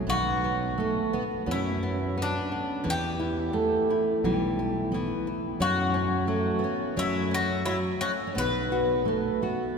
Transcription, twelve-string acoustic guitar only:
0.07 0.77 B3 medium
0.78 1.10 A3 medium
1.14 1.23 B3 medium
1.47 2.90 C#4 medium
2.84 3.53 B3 medium
3.53 4.26 A3 medium
4.24 4.95 G3 medium
4.92 5.62 B3 medium
5.60 6.30 C#4 medium
6.27 6.60 A3 medium
6.59 6.96 B3 medium
6.97 7.65 C#4 loud
7.66 8.26 C#4 medium
8.27 8.35 C#4 medium
8.36 9.05 B3 medium
9.05 9.39 A3 medium
9.42 9.78 B3 medium

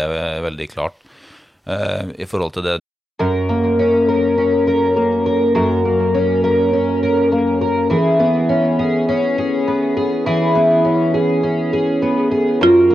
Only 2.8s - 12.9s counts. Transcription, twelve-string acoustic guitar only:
3.19 5.53 F#2 medium
3.19 4.07 A#4 medium
3.49 4.95 A#3 medium
3.79 4.37 C#4 soft
4.08 4.66 A#4 medium
4.38 6.14 C#4 soft
4.67 5.25 A#4 medium
4.96 5.84 A#3 soft
5.26 5.54 A#4 medium
5.55 7.90 F#2 medium
5.55 6.42 A#4 medium
5.85 7.31 A#3 soft
6.14 6.72 C#4 medium
6.44 7.02 A#4 medium
6.73 8.22 C#4 medium
7.03 7.60 A#4 medium
7.32 7.96 A#3 soft
7.61 7.90 A#4 medium
7.90 10.25 E3 medium
7.90 8.78 G#4 medium
8.19 9.66 B3 medium
8.49 9.08 C#4 medium
8.79 9.37 G#4 medium
9.09 10.84 C#4 medium
9.38 9.95 G#4 medium
9.68 10.54 B3 soft
9.97 10.25 G#4 medium
10.26 12.61 E3 medium
10.26 11.13 G#4 medium
10.55 12.01 B3 medium
10.85 11.43 C#4 medium
11.14 11.72 G#4 medium
11.43 12.94 C#4 medium
11.73 12.30 G#4 medium
12.02 12.67 B3 soft
12.31 12.61 G#4 medium
12.61 12.94 F#2 medium
12.61 12.94 A#4 medium
12.90 12.94 A#3 medium

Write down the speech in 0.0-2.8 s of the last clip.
er veldig klart. Uh, I forhold til det